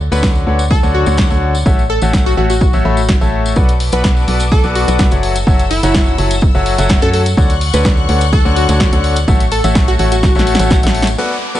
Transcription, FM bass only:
0.12 D2
0.47 D2
0.83 D2
1.07 D2
1.31 D2
1.66 A1
2.02 A1
2.37 A1
2.73 A1
2.85 A1
3.21 A1
3.56 B1
3.93 B1
4.28 B1
4.64 B1
4.88 B1
5.12 F#1
5.47 F#1
5.83 F#1
6.18 F#1
6.55 F#1
6.78 F#1
7.02 F#2
7.37 D2
7.74 D2
8.09 D2
8.45 D2
8.69 D2
8.93 D2
9.28 A1
9.64 A1
9.99 A1
10.36 A1
10.59 A1
10.83 A1

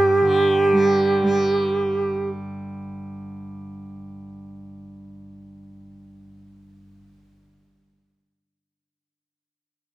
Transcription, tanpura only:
Already playing: G2 D3 G3
0.22 D3
0.72 G3
1.23 G3

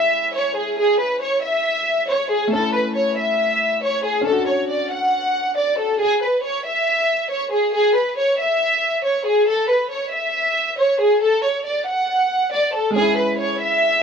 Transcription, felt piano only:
Already playing: G#3 C#4 E4
2.47 A3
2.53 C#4
2.58 E4
4.21 C#4
4.27 D4
4.32 F#4
12.90 G#3
12.96 C#4
13.01 E4

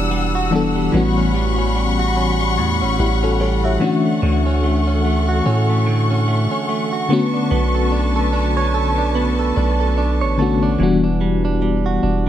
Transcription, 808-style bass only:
Already playing: E1
0.94 A1
2.59 E2
2.82 A1
3.00 A1
4.23 D2
5.46 A2
7.52 B1
9.57 B1
10.22 A1
10.80 E1
12.04 E1

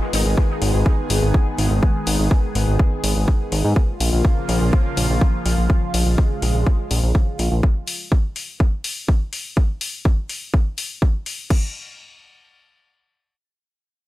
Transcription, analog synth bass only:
0.13 G#1
0.26 G#1
0.62 G#1
0.74 G#1
1.10 G#1
1.23 G#1
1.58 G#1
1.71 G#1
2.07 G#1
2.19 G#1
2.55 G#1
2.68 G#1
3.04 G#1
3.16 G#1
3.52 G#1
3.65 G#2
4.00 A#1
4.13 A#1
4.49 A#1
4.61 A#1
4.97 A#1
5.10 A#1
5.46 A#1
5.58 A#1
5.94 A#1
6.06 A#1
6.42 A#1
6.55 A#1
6.91 A#1
7.03 A#1
7.39 A#1
7.52 A#1

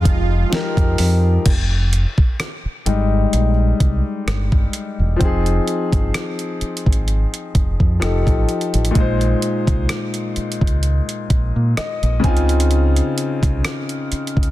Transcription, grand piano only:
Already playing: F3 D#4 G4 G#4
0.50 F3 D#4 G4
0.54 A#4
2.86 G3 G#3 D#4
5.16 F3 C4
5.22 D#4 G#4
8.00 F3 D#4 G4
8.04 A4
8.91 A#2 G#3
8.97 D#4 C5
11.77 D#5
12.20 C#3 C4
12.24 D#4 G#5
12.28 F4

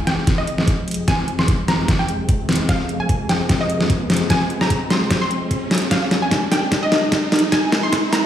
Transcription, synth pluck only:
0.07 G5
0.38 D#5
1.08 G#5
1.39 C6
1.68 A#5
1.99 G5
2.69 F5
3.00 G#5
3.29 G5
3.61 D#5
4.30 G#5
4.61 A#5
4.91 C6
5.22 C6
5.91 F5
6.22 G#5
6.52 G5
6.83 D#5
7.52 G#5
7.83 C6
8.13 A#5

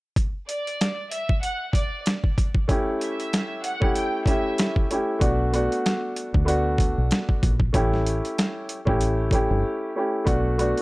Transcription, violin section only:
0.47 D5
1.11 E5
1.43 F#5
1.75 D5
3.01 E5
3.64 F#5
3.96 G5
4.26 E5

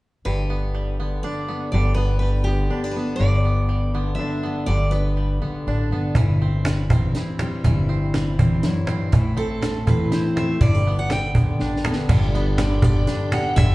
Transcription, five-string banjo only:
0.26 D3
0.50 B3
0.75 G3
1.00 B3
1.24 D4
1.48 B3
1.74 D3
1.97 B3
2.22 G3
2.47 B3
2.70 D4
2.96 B3
3.20 D3
3.45 B3
3.69 G3
3.95 B3
4.19 D4
4.43 B3
4.68 D3
4.92 B3
5.17 G3
5.42 B3
5.68 D4
5.92 B3
6.17 E3
6.42 C4
6.66 G3
6.93 C4
7.17 E4
7.39 C4
7.65 E3
7.89 C4
8.14 G3
8.39 C4
8.64 E4
8.88 C4
9.12 E3
9.37 C4
9.61 A3
9.87 C4
10.12 E4
10.36 C4
10.61 D3
10.87 B3
11.11 G3
11.36 B3
11.61 D4
11.85 B3
12.09 D3
12.35 B3
12.59 G3
12.82 B3
13.07 D4
13.33 B3
13.57 D3

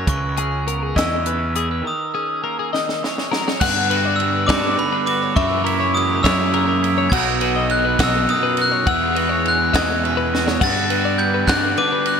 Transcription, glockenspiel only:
0.09 C#6
0.98 E6
1.87 D#6
3.60 F#6
4.16 E6
4.46 D6
4.79 B5
5.06 D6
5.36 C#6
5.95 D#6
6.23 E6
7.10 G#6
7.71 F#6
8.03 E6
8.30 D#6
8.62 F#6
8.89 E6
9.48 F#6
9.76 G#6
10.63 A6
11.18 G6
11.47 F#6
11.78 D6
12.07 F#6

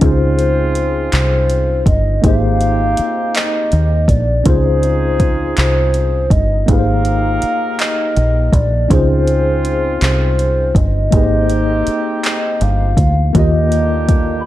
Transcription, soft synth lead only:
0.03 C5
1.13 C5
1.87 D#5
2.25 F5
3.36 D#5
4.09 D5
4.46 C5
5.58 C5
6.31 D#5
6.69 F5
7.80 D#5
8.54 D5
8.91 C5
10.02 C5
10.77 D#5
12.25 D#5
12.62 F5
13.36 D#5
14.41 B5

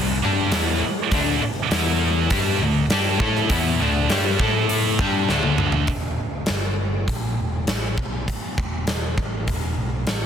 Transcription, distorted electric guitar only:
Already playing: C3 G3
0.22 G3 D4 G4
0.52 E3 B3 E4
0.82 muted distorted electric guitar stroke
1.11 D3 A3 D4
1.41 muted distorted electric guitar stroke
1.71 E3 B3 E4
2.30 G3 D4 G4
2.61 D3 A3
2.91 G3 D4 G4
3.19 A3 E4 A4
3.48 E3 B3 E4
3.80 D3 A3 D4
4.10 G3 D4 G4
4.40 A3 E4 A4
5.01 G3 D4 G4
5.29 D3 A3 D4

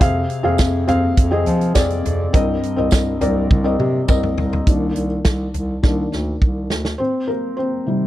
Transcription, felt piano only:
0.00 C3 C4 G#4 F5
0.43 C4 G#4 F5
0.87 C4 G#4 F5
1.31 C4 G#4 D#5
1.74 C4 G#4 D5
2.33 G2 C4 A#4 D#5
2.76 C4 A#4 D#5
3.21 C4 A#4 D5
3.64 C4 A#4 D#5
4.08 C4 A#4 D#5
4.67 D#3 A#3 D4
5.83 D#3 A#3 D4
6.98 C4 C5
7.28 A#3 A#4
7.57 C4 C5
7.87 C3 D#3 G3

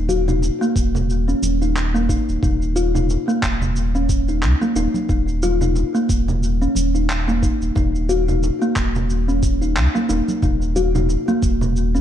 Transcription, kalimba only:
0.09 F#4
0.28 D#4
0.61 A#3
1.28 C#4
1.62 D#4
1.95 A#3
2.09 D#4
2.43 D#4
2.76 F4
2.95 D#4
3.28 A#3
3.95 C#4
4.29 D#4
4.62 A#3
4.76 D#4
5.10 D#4
5.43 F4
5.62 D#4
5.95 A#3
6.62 C#4
6.95 D#4
7.28 A#3
7.42 D#4
7.76 D#4
8.09 F#4
8.28 D#4
8.62 A#3
9.28 C#4
9.62 D#4
9.95 A#3
10.09 D#4
10.43 D#4
10.76 F#4
10.95 D#4
11.28 A#3
11.95 C#4

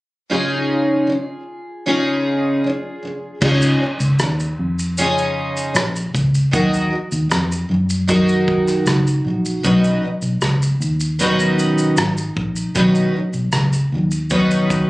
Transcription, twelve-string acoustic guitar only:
0.30 C#3 C#4 D#4 F4 G#4
1.07 C#3 C#4
1.86 C#3 C#4 D#4 F4 G#4
2.64 C#3 C#4
3.03 C#3 C#4
3.41 C#3 C#4 D#4 F4 G#4
3.80 C#3 C#4
4.21 C#3 C#4
4.98 C#3 C#4 D#4 F4 G#4
5.74 C#3 C#4
6.51 D#3 F#3 D#4 F#4 A#4
6.90 D#3 F#3
7.29 D#3 F#3
7.69 D#3 F#3
8.07 D#3 F#3 D#4 F#4 A#4
8.87 D#3 F#3
9.25 D#3 F#3
9.63 B2 D#3 F#3 C#4 D#4 B4
10.03 B2 D#3 F#3
10.42 B2 D#3 F#3
11.19 B2 D#3 F#3 C#4 D#4 B4
11.97 B2 D#3 F#3
12.75 B2 D#3 F#3 C#4 D#4 B4
13.14 B2 D#3 F#3
13.52 B2 D#3 F#3
13.92 B2 D#3 F#3
14.30 B2 D#3 F#3 C#4 D#4 B4

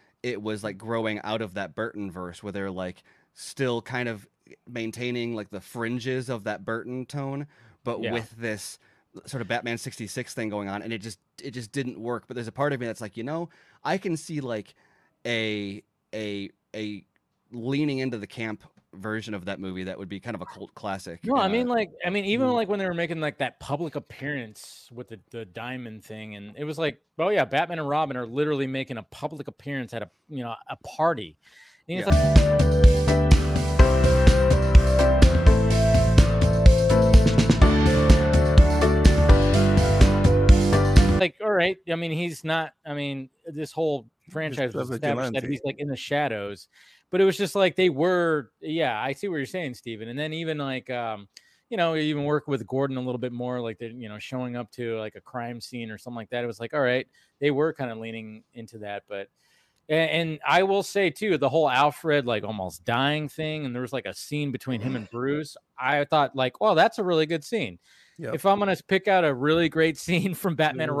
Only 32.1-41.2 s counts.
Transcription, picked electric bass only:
Already playing: D2
32.24 D2
32.59 D2
33.07 D2
33.79 C2
34.15 C2
34.50 C2
34.75 C2
35.22 E2
35.46 A1
35.70 A1
36.06 A1
36.42 A1
36.90 A1
37.62 D2
37.97 D2
38.34 D2
38.58 D2
39.05 D2
39.29 G1
39.53 G1
39.89 G1
40.25 G1
40.73 G1

